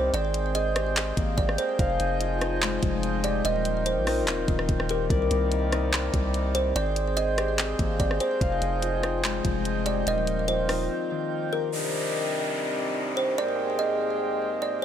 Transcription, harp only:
0.00 0.96 C4 medium
0.00 2.11 D4 medium
0.00 1.81 D#4 loud
0.00 1.02 A#4 medium
0.00 0.13 C5 medium
0.00 0.32 D5 loud
0.13 2.11 C5 loud
0.55 2.83 G#4 medium
0.75 2.68 G4 medium
0.97 3.97 C4 medium
1.17 4.39 A#3 medium
1.58 3.70 A#4 medium
1.80 3.46 F5 loud
2.21 3.86 F4 medium
2.41 4.06 D#4 loud
2.62 3.50 G#3 medium
2.83 3.50 F3 medium
3.24 4.89 G4 loud
3.45 5.15 D#5 loud
3.86 6.38 F4 medium
4.07 5.15 D#4 loud
4.28 6.13 C4 medium
4.49 5.15 D#3 medium
4.90 7.23 G4 medium
5.09 6.94 D5 loud
5.52 7.64 A#4 medium
5.72 8.43 D#4 loud
5.94 8.73 D4 medium
6.14 7.58 C4 medium
6.55 6.75 C5 medium
6.76 8.74 C5 loud
7.17 9.45 G#4 medium
7.38 9.30 G4 medium
7.59 10.59 C4 medium
7.79 11.01 A#3 medium
8.20 10.32 A#4 medium
8.42 10.08 F5 loud
8.82 10.48 F4 medium
9.03 10.68 D#4 loud
9.24 10.12 G#3 medium
9.45 10.12 F3 medium
9.86 11.51 G4 medium
10.07 11.85 D#5 loud
10.48 13.01 F4 medium
10.68 13.39 D#4 loud
10.89 13.89 C4 medium
11.11 11.77 D#3 medium
11.52 13.87 G4 medium

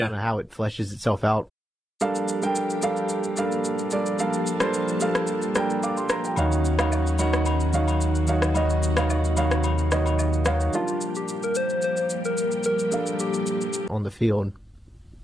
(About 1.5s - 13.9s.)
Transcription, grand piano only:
2.01 2.34 G3 medium
2.01 2.34 D4 medium
2.01 2.34 A4 medium
2.01 2.34 A#4 medium
2.01 2.34 F5 medium
2.42 2.75 G3 medium
2.42 2.75 D4 medium
2.42 2.75 A4 medium
2.42 2.75 A#4 medium
2.42 2.75 G5 medium
2.83 3.27 G3 medium
2.83 3.27 D4 medium
2.83 3.27 A4 medium
2.83 3.27 A#4 medium
2.83 3.27 F5 medium
3.37 3.81 G3 medium
3.37 3.81 D4 medium
3.37 3.82 A4 medium
3.37 3.82 A#4 medium
3.37 3.82 F5 medium
3.92 4.14 G3 medium
3.92 4.14 D4 medium
3.92 4.14 A4 medium
3.92 4.14 A#4 medium
3.92 4.14 D5 medium
4.19 4.52 G3 medium
4.19 4.52 D4 medium
4.19 4.52 A4 medium
4.19 4.52 A#4 medium
4.19 4.52 F5 medium
4.61 4.93 G3 medium
4.61 4.93 D4 medium
4.61 4.93 A4 medium
4.61 4.93 A#4 medium
4.61 4.94 C5 medium
5.01 5.45 G3 medium
5.01 5.45 D4 medium
5.01 5.45 A4 medium
5.01 5.45 A#4 medium
5.01 5.45 F5 medium
5.56 5.99 G3 medium
5.56 6.00 D4 medium
5.56 6.00 A4 medium
5.56 6.00 A#4 medium
5.56 5.83 G5 medium
5.56 5.81 A#5 medium
5.83 6.34 F5 medium
5.83 5.96 D6 medium
5.97 6.09 C6 medium
6.11 6.24 A#5 medium
6.25 6.50 G5 medium
6.37 6.70 D#3 medium
6.37 6.70 D#4 medium
6.37 6.70 F#4 medium
6.37 6.70 C#5 medium
6.37 6.71 F5 medium
6.79 7.11 D#3 medium
6.79 7.11 D#4 medium
6.79 7.11 F#4 medium
6.79 7.11 C#5 medium
6.79 7.12 F5 medium
7.19 7.63 D#3 medium
7.19 7.63 D#4 medium
7.19 7.63 F#4 medium
7.19 7.63 C#5 medium
7.19 7.64 F#5 medium
7.73 8.18 D#3 medium
7.73 8.18 D#4 medium
7.73 8.18 F#4 medium
7.73 8.18 C#5 medium
7.73 8.18 F5 medium
8.28 8.50 D#3 medium
8.28 8.50 D#4 medium
8.28 8.50 F#4 medium
8.28 8.50 C#5 medium
8.28 8.51 F5 medium
8.55 8.88 D#3 medium
8.55 8.88 D#4 medium
8.55 8.88 F#4 medium
8.55 8.89 C#5 medium
8.55 8.89 D#5 medium
8.97 9.29 D#3 medium
8.97 9.29 D#4 medium
8.97 9.30 F#4 medium
8.97 9.30 C#5 medium
8.97 9.30 F5 medium
9.37 9.81 D#3 medium
9.37 9.81 D#4 medium
9.37 9.81 F#4 medium
9.37 9.81 C#5 medium
9.37 9.82 F5 loud
9.92 10.36 D#3 medium
9.92 10.36 D#4 medium
9.92 10.36 F#4 medium
9.92 10.36 C#5 medium
9.92 10.36 D#5 medium
10.46 10.68 D#3 medium
10.46 10.68 D#4 medium
10.46 10.68 F#4 medium
10.46 10.69 C#5 medium
10.46 10.69 F5 medium
10.73 12.87 G3 medium
10.73 12.88 D4 medium
10.73 12.88 A#4 medium
10.73 12.88 F5 medium
10.73 12.88 A5 medium
12.91 13.88 G3 medium
12.91 13.88 D4 medium
12.91 13.88 A4 medium
12.91 13.88 A#4 medium
12.91 13.88 F5 medium

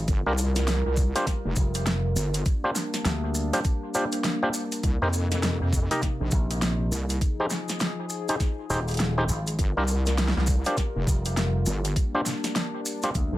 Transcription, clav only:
0.26 0.33 D4 loud
0.26 0.33 F4 loud
0.26 0.33 G4 loud
0.26 0.33 A#4 loud
1.15 1.26 D4 medium
1.15 1.26 F4 medium
1.15 1.26 G4 medium
1.15 1.26 C5 loud
2.64 2.70 D4 loud
2.64 2.70 F4 medium
2.64 2.70 G4 medium
2.64 2.70 C5 loud
3.53 3.60 D4 medium
3.53 3.60 F4 medium
3.53 3.60 G4 medium
3.53 3.59 C5 loud
3.95 4.04 D4 medium
3.95 4.04 F4 medium
3.95 4.04 G4 medium
3.95 4.05 C5 loud
4.43 4.49 D4 loud
4.43 4.49 F4 medium
4.43 4.49 G4 medium
4.43 4.49 C5 loud
5.02 5.08 D#4 loud
5.02 5.08 G4 medium
5.02 5.08 A#4 medium
5.02 5.08 C5 loud
5.91 6.01 D#4 medium
5.91 6.01 G4 medium
5.91 6.01 A#4 medium
5.91 6.01 D#5 loud
7.40 7.46 D#4 loud
7.40 7.46 G4 medium
7.40 7.46 G#4 medium
7.40 7.46 C5 loud
8.29 8.35 D#4 medium
8.29 8.35 G4 medium
8.29 8.35 G#4 medium
8.29 8.35 C5 loud
8.70 8.80 D#4 loud
8.70 8.80 G4 medium
8.70 8.80 G#4 medium
8.70 8.80 C5 loud
9.18 9.24 D#4 loud
9.18 9.24 G4 medium
9.18 9.24 G#4 medium
9.18 9.24 C5 loud
9.77 9.83 D4 loud
9.77 9.83 F4 medium
9.77 9.83 G4 medium
9.77 9.83 A#4 loud
10.66 10.76 D4 medium
10.66 10.76 F4 medium
10.66 10.76 G4 medium
10.66 10.76 C5 loud
12.15 12.21 D4 loud
12.15 12.21 F4 medium
12.15 12.21 G4 medium
12.15 12.21 C5 loud
13.03 13.10 D4 medium
13.03 13.10 F4 medium
13.03 13.10 G4 medium
13.03 13.10 C5 loud

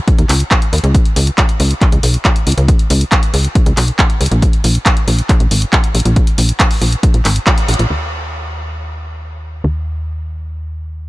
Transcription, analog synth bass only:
0.18 0.26 D#2 medium
0.29 0.44 C#2 medium
0.73 0.80 D#2 medium
0.84 0.98 C#2 loud
1.16 1.30 C#2 loud
1.60 1.74 C#2 medium
1.92 1.99 C#2 medium
2.03 2.17 B1 medium
2.47 2.54 C#2 medium
2.58 2.72 C#2 loud
2.90 3.04 C#2 loud
3.34 3.48 C#2 medium
3.66 3.73 C#2 medium
3.77 3.91 B1 medium
4.21 4.28 C#2 medium
4.31 4.46 A#1 loud
4.64 4.78 A#1 loud
5.08 5.22 A#1 medium
5.40 5.47 A#1 medium
5.51 5.65 G#1 medium
5.95 6.02 A#1 medium
6.05 6.20 A#1 loud
6.38 6.52 A#1 loud
6.81 6.96 A#1 medium
7.14 7.21 A#1 medium
7.25 7.39 G#1 medium
7.68 7.76 A#1 medium
7.79 7.86 A#1 medium
7.90 9.62 D#2 medium
9.64 11.08 D#2 medium

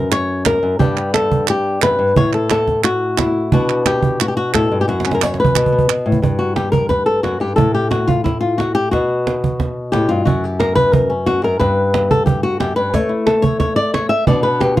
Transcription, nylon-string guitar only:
0.00 0.61 F#2 medium
0.00 0.12 A#4 medium
0.12 0.46 C#5 loud
0.46 0.79 A#4 medium
0.63 0.79 F#2 medium
0.79 1.82 G2 medium
0.79 2.14 G3 soft
0.79 0.96 B3 soft
0.79 2.15 D4 soft
0.79 1.13 G4 medium
0.97 2.14 B3 soft
1.14 1.48 A4 medium
1.50 1.82 G4 medium
1.82 1.98 F#2 medium
1.82 2.17 B4 loud
1.99 2.16 G2 medium
2.16 3.50 A2 medium
2.16 2.34 C#5 loud
2.34 2.50 A4 medium
2.51 2.84 A4 medium
2.84 3.52 F#4 medium
3.17 3.52 E4 medium
3.52 4.88 B2 medium
3.52 4.87 B3 soft
3.52 4.87 D4 soft
3.52 3.86 F#4 medium
3.86 4.20 G4 medium
4.22 4.28 F#4 medium
4.28 4.35 G4 medium
4.37 4.54 F#4 medium
4.54 4.71 A2 medium
4.54 4.80 A4 medium
4.72 4.87 G2 medium
4.81 4.88 G4 medium
4.88 5.56 F#2 medium
4.88 5.14 F#4 medium
5.06 5.54 C#4 soft
5.14 5.23 A#4 medium
5.23 5.39 C#5 loud
5.40 6.24 B4 medium
5.56 5.89 B2 medium
5.72 6.21 B3 soft
5.90 6.07 B2 medium
6.06 6.22 A2 medium
6.22 7.23 G2 medium
6.39 6.55 F#4 medium
6.56 6.71 G4 medium
6.72 6.89 A#4 medium
6.89 7.06 B4 medium
7.06 7.23 A4 medium
7.23 7.40 F#2 medium
7.23 7.40 F#4 medium
7.40 7.56 G2 medium
7.40 7.55 G4 medium
7.56 8.90 A2 medium
7.56 7.74 A4 medium
7.75 7.90 G4 medium
7.91 8.08 F#4 medium
8.07 8.24 F4 medium
8.24 8.40 E4 medium
8.41 8.58 F4 medium
8.58 8.74 F#4 medium
8.75 8.91 G4 loud
8.91 10.26 B2 medium
8.91 9.59 F#4 medium
9.92 10.10 A2 medium
9.92 10.09 G4 medium
10.09 10.26 G2 medium
10.09 10.26 F4 medium
10.25 11.42 F#2 medium
10.25 10.43 F#4 medium
10.44 10.60 G4 medium
10.60 10.75 A#4 medium
10.75 10.93 B4 loud
10.93 11.10 A#4 medium
11.10 11.27 C#4 medium
11.26 11.43 F#4 medium
11.43 11.60 F#2 medium
11.43 11.59 A#4 medium
11.59 12.60 G2 medium
11.59 12.10 B4 medium
12.11 12.25 A4 medium
12.26 12.43 G4 medium
12.43 12.60 F#4 medium
12.60 12.77 F#2 medium
12.60 12.76 G4 medium
12.76 12.94 G2 medium
12.76 12.94 B4 loud
12.94 14.25 A3 medium
12.94 13.11 C#5 loud
13.09 13.27 E4 soft
13.26 13.44 A4 medium
13.42 13.58 C#5 loud
13.60 13.76 C#5 medium
13.76 13.93 D5 loud
13.94 14.09 C#5 loud
14.09 14.27 E5 loud
14.27 14.80 B2 medium
14.27 14.80 B3 medium
14.27 14.80 D4 soft
14.27 14.43 D5 medium
14.43 14.60 B4 medium
14.60 14.77 G4 loud

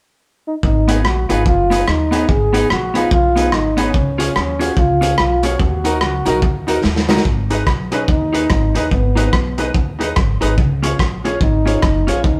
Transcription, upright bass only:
0.64 1.05 G#1 medium
1.05 1.27 A#1 medium
1.31 1.46 G#1 medium
1.46 1.81 F#1 loud
1.88 2.23 D#2 medium
2.29 2.64 G#1 medium
2.71 3.06 A#1 medium
3.12 3.54 B1 medium
3.54 3.89 G#1 medium
3.94 4.30 C#2 loud
4.36 4.71 D#2 medium
4.77 5.12 C#2 loud
5.20 5.54 B1 medium
5.60 6.02 D#2 loud
6.02 6.23 C#2 medium
6.27 6.40 B1 loud
6.42 6.78 D#2 loud
6.84 7.19 D#2 medium
7.26 7.61 G#1 medium
7.67 8.02 B1 medium
8.08 8.44 D#2 loud
8.51 8.72 G#1 loud
8.92 9.27 G#1 loud
9.33 9.68 B1 medium
9.75 10.10 D#2 medium
10.17 10.38 G#1 medium
10.42 10.56 G#1 medium
10.58 10.93 C#2 loud
11.00 11.35 A#1 medium
11.41 11.76 G#1 loud
11.83 12.04 F#1 medium
12.08 12.22 A#1 medium
12.24 12.39 D#2 loud

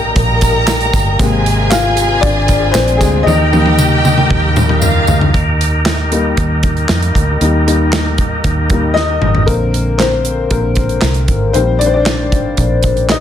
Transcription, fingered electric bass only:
0.00 0.12 A#1 loud
0.16 0.90 A#1 loud
0.94 1.18 G1 medium
1.20 2.19 G#1 loud
2.23 2.71 G#1 loud
2.74 2.99 A#1 medium
3.01 3.25 D2 medium
3.26 4.26 D#2 loud
4.31 5.04 D#2 loud
5.08 5.32 D2 medium
5.34 6.33 D#2 medium
6.38 6.86 D#2 loud
6.90 7.13 F2 medium
7.15 7.39 D2 medium
7.41 8.40 D#2 loud
8.44 9.18 D#2 medium
9.22 9.46 G#1 medium
9.48 10.47 A#1 loud
10.51 10.99 A#1 medium
11.03 11.27 C2 medium
11.28 11.53 G#1 medium
11.55 12.54 A#1 medium
12.58 13.21 A#1 medium

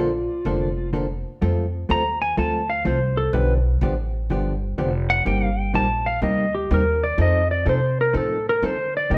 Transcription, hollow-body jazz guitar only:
0.46 0.68 D3 medium
0.46 0.68 F3 medium
0.46 0.68 A#3 medium
0.46 0.69 D4 medium
0.46 0.69 A4 medium
0.93 1.05 D3 medium
0.93 1.05 F3 medium
0.93 1.05 A#3 medium
0.93 1.05 D4 medium
0.93 1.05 A4 medium
1.42 1.64 F3 medium
1.42 1.64 A3 medium
1.42 1.65 C4 medium
1.42 1.65 F4 medium
1.42 1.65 A4 medium
1.89 2.01 F3 medium
1.89 2.01 A3 medium
1.89 2.02 C4 medium
1.89 2.02 F4 medium
1.89 2.02 A4 medium
2.37 2.60 F3 medium
2.37 2.60 A3 medium
2.37 2.60 C4 medium
2.37 2.61 F4 medium
2.37 2.61 A4 medium
2.85 2.97 F3 medium
2.85 2.97 A3 medium
2.85 2.98 C4 medium
2.85 2.98 F4 medium
2.85 2.98 A4 medium
3.34 3.57 D3 medium
3.34 3.57 F3 medium
3.34 3.57 B3 medium
3.34 3.57 D4 medium
3.34 3.57 G4 medium
3.82 3.94 D3 medium
3.82 3.94 F3 medium
3.82 3.94 B3 medium
3.82 3.94 D4 medium
3.82 3.94 G4 medium
4.30 4.53 D3 medium
4.30 4.53 F3 medium
4.30 4.53 B3 medium
4.30 4.53 D4 medium
4.30 4.53 G4 medium
4.78 4.90 D3 medium
4.78 4.90 F3 medium
4.78 4.90 B3 medium
4.78 4.90 D4 medium
4.78 4.90 G4 medium
5.25 5.48 C3 medium
5.25 5.49 G3 medium
5.25 5.49 A#3 medium
5.25 5.49 D#4 medium
5.25 5.49 G4 medium
5.74 5.86 C3 medium
5.74 5.86 G3 medium
5.74 5.86 A#3 medium
5.74 5.86 D#4 medium
5.74 5.86 G4 medium
6.22 6.45 C3 medium
6.22 6.45 G3 medium
6.22 6.45 A#3 medium
6.22 6.45 D#4 medium
6.22 6.45 G4 medium
6.71 6.82 C3 medium
6.71 6.83 G3 medium
6.71 6.83 A#3 medium
6.71 6.83 D#4 medium
6.71 6.83 G4 medium
7.18 7.41 F3 medium
7.18 7.41 C4 medium
7.18 7.41 D#4 medium
7.18 7.41 A4 medium
7.66 7.78 F3 medium
7.66 7.78 C4 medium
7.66 7.79 D#4 medium
7.66 7.79 A4 medium
8.13 8.37 F3 medium
8.13 8.37 C4 medium
8.13 8.37 D#4 medium
8.13 8.37 A4 medium
8.63 8.75 F3 medium
8.63 8.75 C4 medium
8.63 8.75 D#4 medium
8.63 8.75 A4 medium
9.10 9.17 C3 medium
9.10 9.17 G3 medium
9.10 9.17 A#3 medium
9.10 9.17 D#4 medium
9.10 9.17 G4 medium

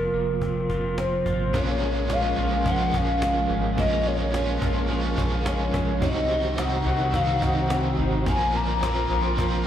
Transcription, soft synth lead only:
0.00 0.99 A#4 medium
1.00 1.59 C5 medium
1.57 2.14 C#5 loud
2.13 2.39 F5 loud
2.42 2.72 F5 loud
2.71 2.99 F#5 loud
2.97 3.52 F5 loud
3.79 4.08 D#5 loud
4.07 5.19 C#5 loud
5.46 6.04 C#5 medium
6.02 6.60 D#5 loud
6.58 6.86 F#5 loud
6.87 7.16 F#5 loud
7.15 7.44 F5 loud
7.42 7.99 F#5 loud
8.28 8.57 G#5 loud
8.56 9.67 A#5 loud

